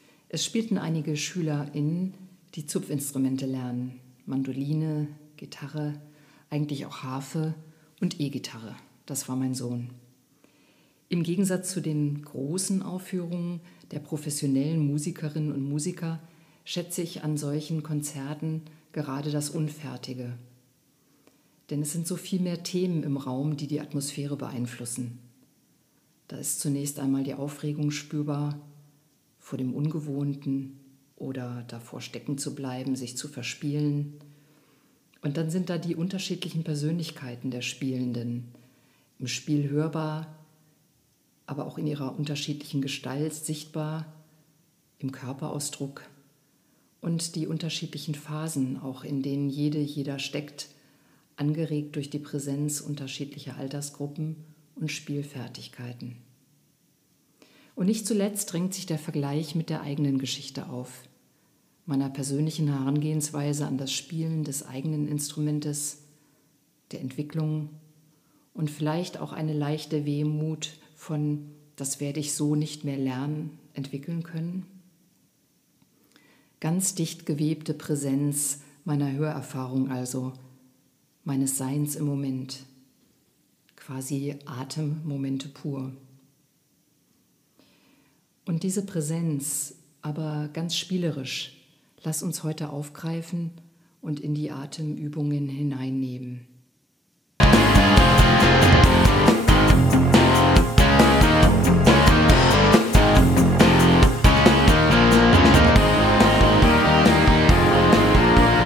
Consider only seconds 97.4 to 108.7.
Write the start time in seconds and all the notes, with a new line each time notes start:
Already playing: C#2 C#3 G#3 C#4 F4 G#4 F5
97.42 kick, shaker
97.53 G#1 C#3 G#3 C#4 F4 G#4, snare, open hi-hat, shaker
97.75 G2 C#3 G#3 C#4 F4 G#4, kick, shaker
97.96 F1 F3 C4 F4 G#4 F5, kick, open hi-hat, shaker
98.18 F3 C4 F4 G#4, kick, shaker
98.40 F1 F3 C4 F4 G#4, snare, shaker
98.62 F1 F3 C4 F4 G#4, mid tom, shaker
98.72 floor tom
98.83 F1 F2 C3 F3 C4 G#4 F5, kick, open hi-hat, shaker
99.05 G1 G2 D3 G3, kick, shaker
99.26 muted overdriven electric guitar stroke, muted picked electric bass stroke, snare, open hi-hat, shaker
99.48 G#1 G#2 D#3 G#3, kick, shaker
99.68 F1, kick, open hi-hat, shaker
99.72 F2 C3
99.90 F1 F2 C3, shaker
100.13 F1 F2 C3 F3, snare, open hi-hat, shaker
100.35 shaker
100.56 muted picked electric bass stroke, muted overdriven electric guitar stroke, kick, open hi-hat, shaker
100.78 C#2 C#3 G#3 C#4 G#4 G#5, kick, shaker
100.99 snare, open hi-hat, shaker
101.21 D#2 D#3 A#3 C4 D#4 G#4 F5, kick, shaker
101.42 F1 F2 C3, kick, open hi-hat, shaker
101.64 F1 F2 C3, shaker
101.85 C#2 C#3, snare, open hi-hat, shaker
101.90 G#3 C#4
102.06 D#2 D#3 A#3, kick, shaker
102.11 D#4
102.29 F1 F2 C3 F3, kick, crash, shaker
102.50 G1 G2 D3 G3, shaker
102.63 snare
102.72 muted picked electric bass stroke, muted overdriven electric guitar stroke, snare, open hi-hat, shaker
102.93 G#1 G#2 D#3 G#3, kick, shaker
103.15 F1 F2 C3, kick, open hi-hat, shaker
103.37 F1 F2 C3, shaker
103.59 F1 F2 C3 F3, snare, open hi-hat, shaker
103.80 shaker
104.03 muted picked electric bass stroke, muted overdriven electric guitar stroke, kick, open hi-hat, shaker
104.24 C#2 C#3 G#3 C#4 G#4 G#5, kick, shaker
104.36 snare, shaker
104.45 snare, open hi-hat, shaker
104.68 D#2 D#3 A#3 D#4, kick, shaker
104.90 A#1 A#2 F3 A#3 F4 F5, high tom, shaker
105.12 snare, shaker
105.33 C#2 C#3 G#3 C4 C#4 G#4 F5, mid tom, shaker
105.44 snare
105.54 D#2 D#3 A#3 D#4, floor tom, shaker
105.65 floor tom, shaker
105.75 G#1 G#3 C4 D#4 G#4, kick, open hi-hat
105.95 G#1 C4 E4
105.99 C4 F4
106.19 G#1 C4 D#4 F4, snare, open hi-hat
106.41 G#1 G#3 A#3 D#4, kick
106.62 D#2 D#3 G3 A#3 D#4 G4, kick, open hi-hat
106.85 D#2 D#4
107.05 D#2 A#3, snare, open hi-hat
107.28 D#2 D#4, kick
107.49 F1 F2 F3 G#3 C4 F4 G#4, kick, open hi-hat
107.71 F1 G#3 D#4 G4
107.75 G#4
107.92 G#1 C4, snare, open hi-hat
107.96 D#4 G#4
108.14 A#1 A#2 D3 F3 A#3 D4 A#4, kick
108.19 D4 F4 G#4
108.37 A#1 A#3 F4, kick, open hi-hat
108.41 A#4
108.59 A#1 D4 F4 A#4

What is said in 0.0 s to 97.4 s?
Es spielten einige SchülerInnen, die Zupfinstrumente lernen. Mandoline, Gitarre, eigentlich auch Harfe und E-Gitarre. Das war mein Sohn. Im Gegensatz zu den großen Aufführungen der professionellen Musikerinnen und Musiker schätze ich an solchen Konzerten gerade das Unfertige. Denn es sind so viel mehr Themen im Raum, die die Atmosphäre beeinflussen. Da ist zunächst einmal die Aufregung spürbar vor dem Ungewohnten oder davor stecken zu bleiben, sich zu verspielen. Und dann sind da die unterschiedlichen Persönlichkeiten der Spielenden, im Spiel hörbar, aber auch in ihrer unterschiedlichen Gestalt sichtbar, im Körperausdruck und die unterschiedlichen Phasen, auch in denen jede, jeder steckt, angeregt durch die Präsenz unterschiedlicher Altersgruppen und Spielfertigkeiten. Und nicht zuletzt drängt sich der Vergleich mit der eigenen Geschichte auf, meiner persönlichen Herangehensweise an das Spielen des eigenen Instrumentes, der Entwicklung und vielleicht auch eine leichte Wehmut von, das werde ich so nicht mehr lernen, entwickeln können ganz dicht gewebte Präsenz meiner Hörerfahrung also, meines Seins im Moment, quasi Atemmomente pur. Und diese Präsenz, aber ganz spielerisch, lass uns heute aufgreifen und in die Atemübungen hineinnehmen.